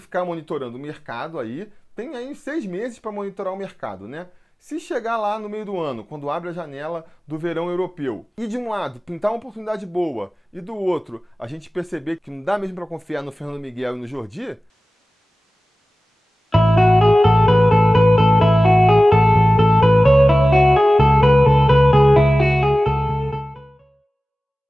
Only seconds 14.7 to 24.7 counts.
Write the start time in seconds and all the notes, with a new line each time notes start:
16.54 A1 E4
16.77 F#4
17.01 G#4
17.24 A1 A4
17.48 A1 B4
17.71 A1 A4
17.95 A1 B4
18.18 A1 A4
18.41 A1 E4
18.65 F#4
18.88 G#4
19.12 A1 A4
19.36 A1
19.59 A1 A4
19.82 A1 B4
20.05 C#2 C#5
20.29 E4
20.52 F#4
20.76 G#4
20.99 C#2 A4
21.22 C#2 B4
21.46 C#2 A4
21.69 C#2 B4
21.93 C#2 G#4
22.16 C#2 E4
22.40 F#4
22.63 G#4
22.86 C#2 A4
23.09 C#2
23.32 C#2 A4
23.56 C#2 B4
23.79 C#2 C#5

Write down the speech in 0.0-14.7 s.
ficar monitorando o mercado aí, tem aí seis meses para monitorar o mercado, né? Se chegar lá no meio do ano, quando abre a janela do verão europeu, e de um lado pintar uma oportunidade boa e do outro a gente perceber que não dá mesmo para confiar no Fernando Miguel e no Jordi,